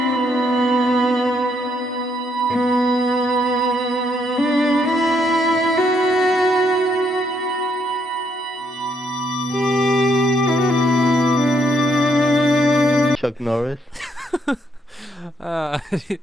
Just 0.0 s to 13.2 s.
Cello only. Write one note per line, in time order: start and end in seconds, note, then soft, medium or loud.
0.00 0.18 C4 medium
0.17 2.01 B3 medium
2.50 4.39 B3 medium
4.37 4.88 D4 medium
4.86 5.79 E4 loud
5.78 7.16 F#4 loud
9.52 10.50 G4 medium
10.48 10.60 E4 medium
10.60 10.71 F#4 medium
10.70 11.38 E4 medium
11.39 13.15 D4 loud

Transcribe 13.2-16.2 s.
Chuck Norris. ah,